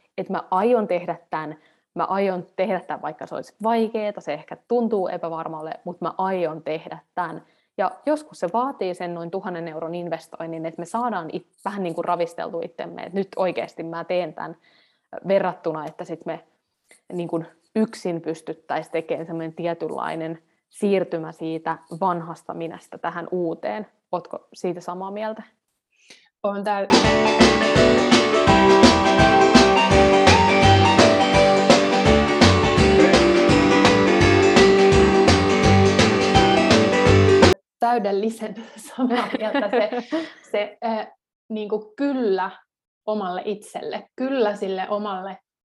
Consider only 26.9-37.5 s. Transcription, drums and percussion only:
26.92 snare
27.04 kick, snare, ride
27.26 snare, ride
27.40 snare, ride
27.62 snare, ride
27.76 kick, snare, ride
27.97 ride
28.12 snare, ride
28.34 ride
28.47 kick, snare, ride
28.69 snare, ride
28.83 snare, ride
29.05 snare, ride
29.19 kick, ride
29.41 ride
29.55 snare, ride
29.77 ride
29.91 kick, ride
30.13 ride
30.27 snare, ride
30.48 ride
30.62 kick, snare, ride
30.84 ride
30.98 snare, ride
31.20 ride
31.34 kick, ride
31.56 ride
31.70 snare, ride
31.92 snare, ride
32.05 kick, snare, ride
32.28 ride
32.41 snare, ride
32.63 kick, ride
32.77 kick, snare, ride
32.99 snare, ride
33.13 snare, ride
33.35 snare, ride
33.49 kick, snare, ride
33.71 ride
33.85 snare, ride
34.07 ride
34.20 kick, ride
34.42 ride
34.56 snare, ride
34.78 snare, ride
34.92 kick, snare, ride
35.14 ride
35.28 snare, ride
35.49 ride
35.63 kick, snare, ride
35.85 snare, ride
35.99 snare, ride
36.21 snare, ride
36.35 kick, snare, ride
36.56 ride
36.70 snare, ride
36.92 ride
37.06 kick, snare, ride
37.28 ride
37.42 snare, ride

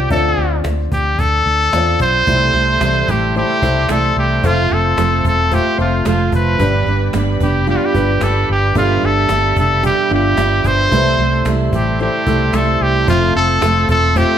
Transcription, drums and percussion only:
0.10 cajon bass
0.64 cajon slap
0.92 cajon bass
1.19 cajon bass
1.73 cajon slap
2.00 cajon bass
2.27 cajon bass
2.81 cajon slap
3.08 cajon bass
3.35 cajon slap
3.62 cajon bass
3.89 cajon slap
4.17 cajon slap
4.44 cajon bass
4.97 cajon slap
5.13 cajon slap
5.25 cajon bass
5.52 cajon bass
6.05 cajon slap
6.32 cajon bass
6.60 cajon bass
7.13 cajon slap
7.29 cajon slap
7.41 cajon bass
7.68 cajon slap
7.95 cajon bass
8.09 cajon slap
8.21 cajon slap
8.49 cajon slap
8.75 cajon bass
8.90 cajon slap
9.02 cajon slap
9.29 cajon slap
9.45 cajon slap
9.57 cajon bass
9.83 cajon bass
10.10 cajon slap
10.37 cajon slap
10.53 cajon slap
10.64 cajon bass
10.80 cajon slap
10.92 cajon bass
11.19 cajon slap
11.45 cajon slap
11.61 cajon slap
11.73 cajon bass
12.00 cajon slap
12.27 cajon bass
12.53 cajon slap
13.08 cajon bass
13.62 cajon slap
13.77 cajon slap
13.89 cajon bass
14.04 cajon slap
14.16 cajon bass

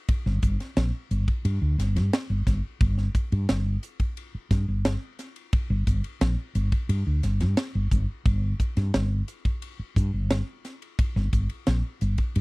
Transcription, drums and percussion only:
0.09 kick, ride
0.26 snare
0.42 kick, hi-hat pedal, ride
0.60 snare, ride
0.77 snare, ride
1.11 hi-hat pedal, ride
1.28 kick, ride
1.45 ride
1.79 snare, hi-hat pedal, ride
1.96 snare, ride
2.13 snare, ride
2.47 kick, snare, hi-hat pedal, ride
2.81 kick, ride
2.98 snare
3.15 kick, hi-hat pedal, ride
3.32 ride
3.49 snare, ride
3.83 hi-hat pedal, ride
4.00 kick, ride
4.17 ride
4.51 kick, snare, hi-hat pedal, ride
4.85 snare, ride
5.19 snare, hi-hat pedal, ride
5.36 ride
5.53 kick, ride
5.87 kick, hi-hat pedal, ride
6.04 ride
6.21 snare, ride
6.55 hi-hat pedal, ride
6.72 kick, ride
6.89 ride
7.23 snare, hi-hat pedal, ride
7.40 snare, ride
7.57 snare, ride
7.91 kick, hi-hat pedal, ride
8.26 kick, ride
8.60 kick, hi-hat pedal, ride
8.77 snare, ride
8.94 snare, ride
9.28 hi-hat pedal, ride
9.45 kick, ride
9.62 ride
9.96 kick, hi-hat pedal, ride
10.30 snare, ride
10.65 snare, hi-hat pedal, ride
10.82 ride
10.99 kick, ride
11.16 snare
11.33 kick, hi-hat pedal, ride
11.50 ride
11.67 snare, ride
12.01 hi-hat pedal, ride
12.18 kick, ride
12.35 ride

